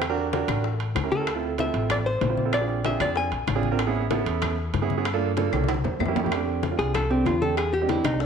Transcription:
Already playing: upright bass E2
0.02 high bongo, high conga, high timbale, claves
0.09 grand piano D4 F#4 G4 A#4
0.17 high bongo, high conga
0.33 grand piano D4 F#4 G4 A#4, high bongo, high conga, high timbale
0.48 upright bass A1, high bongo, high conga, high timbale, claves
0.64 high bongo, high conga
0.80 high bongo, high conga, high timbale
0.95 upright bass D2, high bongo, low bongo, high conga, high timbale, claves
1.04 grand piano C#4 E4 G4 A#4
1.12 hollow-body jazz guitar A4, high conga
1.19 grand piano C#4 E4 G4 A#4
1.27 high bongo, high conga, high timbale, claves
1.35 grand piano C4 E4 F4 A4
1.43 high bongo, high conga
1.58 grand piano C4 E4 F4 A4, hollow-body jazz guitar E5, high bongo, high conga, high timbale
1.74 upright bass A1, high bongo, high timbale
1.90 hollow-body jazz guitar D5, high bongo, high conga, low conga, high timbale, claves
2.06 hollow-body jazz guitar C5, high bongo, high conga
2.21 upright bass A#1, high bongo, low bongo, high conga, high timbale, low timbale
2.29 grand piano C4 E4 F4 C5
2.37 high conga
2.45 grand piano C4 E4 F4 A4
2.53 hollow-body jazz guitar D5, high bongo, high conga, high timbale, claves
2.61 grand piano C4 D4 F4 G#4
2.69 high bongo, high conga
2.85 grand piano C4 D4 F4 G#4, hollow-body jazz guitar E5, high bongo, high conga, high timbale
3.00 upright bass F2, hollow-body jazz guitar D5, high bongo, high conga, high timbale, claves
3.16 hollow-body jazz guitar G#5, high bongo, high conga
3.32 upright bass A#1, high bongo, high conga, high timbale
3.47 upright bass A1, high bongo, low bongo, high conga, high timbale, claves
3.55 grand piano C4 D4 F4 G#4
3.63 high conga
3.71 grand piano C4 D4 F4 A#4
3.79 high bongo, high conga, high timbale, claves
3.87 grand piano B3 C#4 E4 G#4
3.95 high bongo, high conga
4.11 grand piano B3 C#4 E4 A4, high bongo, high conga, high timbale
4.26 upright bass E2, high bongo, high timbale
4.42 high bongo, high conga, low conga, high timbale, claves
4.58 high bongo, high conga
4.74 upright bass G2, high bongo, low bongo, high conga, high timbale
4.82 grand piano B3 C#4 E4 G#4
4.90 high conga
4.97 grand piano B3 C#4 E4 G#4
5.05 high bongo, high timbale, claves
5.13 grand piano A#3 D4 F4 A4
5.21 high bongo, high conga
5.37 grand piano A#3 D4 F4 A4, high bongo, high conga, high timbale
5.52 upright bass C2, high conga, high timbale, claves
5.64 high conga
5.68 high bongo, high timbale
5.74 high conga
5.84 upright bass E2, grand piano C5, high bongo, low conga, low timbale
5.99 upright bass F2, grand piano E5, high bongo, low bongo, low timbale, claves
6.06 grand piano A#3 C#4 E4 G4, low conga
6.16 grand piano G5, low conga, low timbale
6.24 grand piano A#3 C#4 E4 G4, low conga
6.32 grand piano A3 C4 D4 G4, high bongo, high conga, high timbale, claves
6.47 high bongo, high conga
6.63 high bongo, high conga, high timbale
6.71 grand piano A3 C4 D4 F4
6.78 upright bass C2, hollow-body jazz guitar G#4, high bongo, high timbale
6.94 hollow-body jazz guitar A4, high bongo, high conga, low conga, high timbale, claves
7.10 grand piano A3 C4 D4 G4, hollow-body jazz guitar C4, high bongo, high conga
7.26 upright bass E2, hollow-body jazz guitar F4, high bongo, low bongo, high conga, high timbale, low timbale
7.42 grand piano A3 C4 D4 G4, hollow-body jazz guitar A4, high conga
7.57 hollow-body jazz guitar G#4, high bongo, high timbale, claves
7.73 hollow-body jazz guitar G4, high bongo, high conga
7.82 grand piano G#3 C4 D4 G4
7.89 hollow-body jazz guitar E4, high bongo, high conga, high timbale
8.04 upright bass C2, hollow-body jazz guitar D#4, high bongo, high conga, high timbale, claves
8.13 grand piano G#3 C4 D4 G4
8.20 hollow-body jazz guitar D4, high bongo, high conga

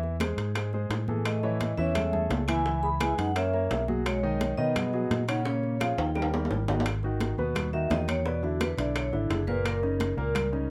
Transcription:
Already playing: fingered electric bass E2, grand piano E3 E4 E5
0.03 high bongo, high conga
0.20 grand piano G#3 G#4 C5, high bongo, high conga, high timbale, claves
0.37 fingered electric bass G#2, high bongo, high conga, high timbale
0.55 grand piano G#3 G#4 C5, high bongo, high conga, high timbale, claves
0.73 grand piano G#3 G#4 C5, high bongo, high conga
0.90 fingered electric bass A2, high bongo, low bongo, high conga, high timbale
1.08 grand piano E3 G#4 A4, high conga
1.25 alto flute A3, vibraphone D#5, high bongo, high conga, high timbale, claves
1.43 grand piano E3 E4 C#5, high bongo, high conga
1.60 high bongo, high conga, high timbale
1.77 fingered electric bass E2, grand piano E3 E4 E5, alto flute C#4, vibraphone E5, high bongo, high conga
1.95 grand piano G#3 G#4 A4, high bongo, high conga, low conga, high timbale, claves
2.13 grand piano A3 G#4 A4, high bongo, high conga, low conga
2.30 fingered electric bass C#2, high bongo, low bongo, high conga, high timbale, low timbale
2.48 grand piano E3 E4 E5, alto flute E4, vibraphone G#5, high conga, high timbale, claves
2.65 grand piano E3 E4 E5, high bongo, high conga
2.83 alto flute G#4, vibraphone B5, high bongo, high conga
3.00 grand piano G#3 G#4 B4, alto flute E4, vibraphone G#5, high bongo, high conga, high timbale, claves
3.18 fingered electric bass F#2, alto flute D#4, vibraphone F#5, high bongo, high conga, high timbale
3.35 grand piano A#3 A#4 C#5, alto flute C#4, vibraphone E5, high bongo, high conga, high timbale, claves
3.53 grand piano A#3 A#4 C#5, high bongo, high conga
3.71 fingered electric bass B1, high bongo, low bongo, high conga, high timbale, low timbale
3.88 grand piano F#3 F#4 G#4, high conga
4.05 alto flute G#3, vibraphone C#5, high bongo, high timbale, claves
4.23 grand piano D#3 D#4 D#5, high bongo, high conga
4.41 high bongo, high conga, high timbale
4.58 fingered electric bass B2, grand piano D#3 D#4 D#5, alto flute B3, vibraphone D#5, high bongo, high conga
4.76 grand piano F#3 F#4 G#4, high bongo, high conga, low conga, high timbale, claves
4.93 grand piano F#3 F#4 G#4, high bongo, high conga
5.10 fingered electric bass A#2, high bongo, low bongo, high conga, high timbale
5.28 grand piano C#3 C#4 C#5, alto flute D#4, vibraphone F#5, high timbale, claves
5.45 grand piano C#3 C#4 C#5, alto flute A#3, vibraphone C#5, high bongo, high conga
5.63 high bongo, high conga
5.80 grand piano F3 F4 G#4, alto flute C#4, vibraphone F5, high bongo, high conga, high timbale, claves
5.98 fingered electric bass D#2, alto flute D#4, vibraphone G5, high bongo, high conga, high timbale
6.15 grand piano G3 G4 A#4, high bongo, high conga, claves
6.22 high timbale
6.34 grand piano G3 G4 A#4, high conga, low timbale
6.45 low timbale
6.50 fingered electric bass G#1, low bongo, high conga
6.68 grand piano D#3 D#4 F#4, low bongo, high conga, low timbale
6.80 low timbale
6.86 high bongo, high timbale, claves
7.03 grand piano D#3 D#4 F#4, high bongo, high conga
7.20 high bongo, high conga, high timbale
7.38 fingered electric bass D#2, grand piano B2 B3 B4, high bongo, high conga
7.55 high bongo, high conga, low conga, high timbale, claves
7.73 grand piano D#3 D#4 F#4, vibraphone E5, high bongo, high conga
7.90 fingered electric bass E2, grand piano D#3 D#4 F#4, vibraphone D#5, high bongo, low bongo, high conga, high timbale, low timbale
8.08 vibraphone C#5, high conga, high timbale, claves
8.25 grand piano B2 B3 B4, vibraphone D5, high bongo, high conga
8.43 grand piano D3 D4 E4, vibraphone F#4, high bongo, high conga
8.61 vibraphone B4, high bongo, high conga, high timbale, claves
8.78 fingered electric bass B1, grand piano D3 D4 E4, vibraphone D5, high bongo, high conga, high timbale
8.95 vibraphone C#5, high bongo, high conga, high timbale, claves
9.12 fingered electric bass G#1, grand piano D3 D4 E4, vibraphone E4, high bongo, high conga
9.30 fingered electric bass F#1, vibraphone G#4, high bongo, low bongo, high conga, high timbale
9.47 grand piano A#2 A#3 A#4, vibraphone B4, high conga
9.65 vibraphone A#4, high bongo, high conga, high timbale, claves
9.82 grand piano C#3 C#4 D#4, high bongo, high conga
10.00 high bongo, high conga, high timbale
10.17 fingered electric bass C#2, grand piano A#2 A#3 A#4, high bongo, high conga
10.35 high bongo, high conga, low conga, high timbale, claves
10.52 grand piano C#3 C#4 D#4, high bongo, high conga

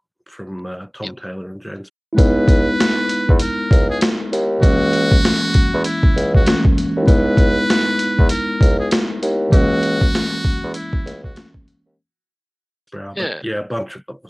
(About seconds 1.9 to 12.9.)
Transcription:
2.13 tine electric piano G#3 B3 E4
2.17 bassoon C#2, tine electric piano D#4, muted trumpet B4, kick, closed hi-hat
2.48 kick, closed hi-hat
2.80 snare, closed hi-hat
3.09 closed hi-hat
3.29 bassoon E2, kick
3.40 muted trumpet A#4, closed hi-hat
3.71 bassoon C#2, kick, closed hi-hat
3.90 muted trumpet G#4
4.01 snare, closed hi-hat
4.32 bassoon D#2, closed hi-hat
4.61 bassoon C#2, tine electric piano E3 G#3 A#3, muted trumpet F#4, kick, closed hi-hat
4.66 tine electric piano C#4
4.93 closed hi-hat
5.12 kick
5.25 snare, closed hi-hat
5.54 kick, closed hi-hat
5.74 bassoon E2
5.84 muted trumpet E4, closed hi-hat
6.03 kick
6.16 bassoon C#2, closed hi-hat
6.34 muted trumpet F#4, kick
6.45 tine electric piano E3 G#3 A#3 C#4, snare, closed hi-hat
6.65 kick
6.78 closed hi-hat
6.96 bassoon D#2
7.02 tine electric piano G#3 B3 E4
7.07 bassoon C#2, tine electric piano D#4, muted trumpet B4, kick, closed hi-hat
7.37 kick, closed hi-hat
7.70 snare, closed hi-hat
7.99 closed hi-hat
8.19 bassoon E2, kick
8.29 muted trumpet A#4, closed hi-hat
8.61 bassoon C#2, kick, closed hi-hat
8.79 muted trumpet G#4
8.91 snare, closed hi-hat
9.22 bassoon D#2, closed hi-hat
9.50 bassoon C#2, tine electric piano E3 G#3 A#3, muted trumpet F#4, kick, closed hi-hat
9.56 tine electric piano C#4
9.83 closed hi-hat
10.01 kick
10.15 snare, closed hi-hat
10.44 kick, open hi-hat
10.64 bassoon E2
10.74 muted trumpet E4, closed hi-hat
10.93 kick
11.06 bassoon C#2, snare, closed hi-hat
11.24 muted trumpet F#4, kick
11.35 tine electric piano E3 G#3 A#3 C#4, snare, closed hi-hat
11.54 kick
11.68 closed hi-hat
11.86 bassoon D#2

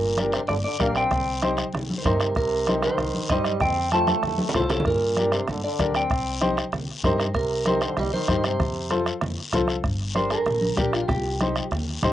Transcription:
Already playing: upright bass G1, trombone A#2, clean electric guitar A#4
0.17 upright piano D4 G4 A#4, bombo rim, high conga, short guiro
0.32 trombone C3, clean electric guitar C5, bombo rim, short guiro
0.47 upright bass G1, trombone D3, clean electric guitar D5, bombo rim, low conga, long guiro
0.64 trombone D3, clean electric guitar D5
0.79 upright bass A#1, trombone A#3, upright piano D4 G4 A#4, clean electric guitar F5, bombo low, bombo rim, high conga, short guiro
0.95 trombone C4, clean electric guitar G5, bombo rim, short guiro
1.11 upright bass C2, bombo low, bombo rim, low conga, long guiro
1.42 upright piano D#4 G4 C5, bombo rim, high conga, short guiro
1.57 bombo rim, short guiro
1.73 upright bass C2, bombo rim, low conga, long guiro
1.90 high conga
1.98 trombone D#3, clean electric guitar C5
2.04 upright bass G2, trombone C3, upright piano D#4 G4 C5, clean electric guitar A#4, bombo low, bombo rim, high conga, low conga, short guiro
2.20 bombo rim, short guiro
2.35 upright bass C2, trombone C3, clean electric guitar A#4, bombo low, bombo rim, long guiro
2.67 upright piano D#4 G4 C5, bombo rim, high conga, short guiro
2.82 trombone D#3, clean electric guitar C5, bombo rim, short guiro
2.98 upright bass C2, bombo rim, low conga, long guiro
3.14 high conga
3.29 upright bass G2, trombone G3, upright piano D#4 G4 C5, clean electric guitar D#5, bombo low, bombo rim, high conga, short guiro
3.44 bombo rim, short guiro
3.60 upright bass F2, trombone C4, clean electric guitar G5, bombo low, bombo rim, low conga, long guiro
3.91 trombone A3, upright piano F4 A4 C5, clean electric guitar A5, bombo rim, high conga, short guiro
4.07 bombo rim, high conga, short guiro
4.23 upright bass F2, bombo rim, long guiro
4.27 low conga
4.38 high conga
4.49 low conga
4.54 upright bass C2, trombone A2, upright piano F4 A4 C5, clean electric guitar A4, bombo low, bombo rim, short guiro
4.59 low conga
4.69 trombone A2, clean electric guitar A4, bombo rim, low conga, short guiro
4.80 low conga
4.85 upright bass G2, trombone A#2, clean electric guitar A#4, bombo low, bombo rim, long guiro
5.17 upright piano D4 G4 A#4, bombo rim, high conga, short guiro
5.32 trombone C3, clean electric guitar C5, bombo rim, short guiro
5.47 upright bass G2, trombone D3, clean electric guitar D5, bombo rim, low conga, long guiro
5.64 trombone D3, clean electric guitar D5
5.79 upright bass D2, upright piano D4 G4 A#4, bombo low, bombo rim, high conga, short guiro
5.94 trombone C4, clean electric guitar G5, bombo rim, short guiro
6.10 upright bass C2, bombo low, bombo rim, long guiro
6.41 upright piano D#4 G4 C5, bombo rim, high conga, short guiro
6.57 bombo rim, short guiro
6.72 upright bass C2, bombo rim, low conga, long guiro
7.03 upright bass G2, trombone C3, upright piano D#4 G4 C5, clean electric guitar A#4, bombo low, bombo rim, high conga, short guiro
7.18 trombone C3, clean electric guitar A#4, bombo rim, short guiro
7.34 upright bass C2, trombone C3, clean electric guitar A#4, bombo low, bombo rim, long guiro
7.65 trombone C3, upright piano D#4 G4 C5, clean electric guitar A#4, bombo rim, high conga, short guiro
7.81 trombone D3, clean electric guitar C5, bombo rim, short guiro
7.97 upright bass C2, trombone G3, clean electric guitar D#5, bombo rim, low conga, long guiro
8.13 trombone D#3, clean electric guitar C5, high conga
8.28 upright bass G2, upright piano D#4 G4 C5, bombo low, bombo rim, high conga, short guiro
8.44 trombone C3, clean electric guitar C5, bombo rim, short guiro
8.60 upright bass F2, bombo low, bombo rim, low conga, long guiro
8.90 upright piano F4 A4 C5, bombo rim, high conga, short guiro
9.06 bombo rim, short guiro
9.21 upright bass F2, bombo rim, low conga, long guiro
9.53 upright bass C2, upright piano F4 A4 C5, bombo low, bombo rim, high conga, low conga, short guiro
9.68 bombo rim, short guiro
9.84 upright bass G1, bombo low, bombo rim, long guiro
10.15 upright piano D4 G4 A#4, clean electric guitar C5, bombo rim, high conga, short guiro
10.30 clean electric guitar A#4, bombo rim, short guiro
10.46 upright bass A#1, bombo rim, low conga, long guiro
10.61 high conga
10.76 upright bass A#1, upright piano D4 G4 A#4, clean electric guitar G4, bombo low, bombo rim, high conga, short guiro
10.93 clean electric guitar F4, bombo rim, short guiro
11.08 upright bass C2, clean electric guitar G4, bombo low, bombo rim, low conga, long guiro
11.41 upright piano D#4 G4 C5, bombo rim, high conga, short guiro
11.56 bombo rim, short guiro
11.71 upright bass D#2, bombo rim, low conga, long guiro
12.03 upright bass A1, upright piano D#4 G4 C5, bombo low, bombo rim, high conga, low conga, short guiro

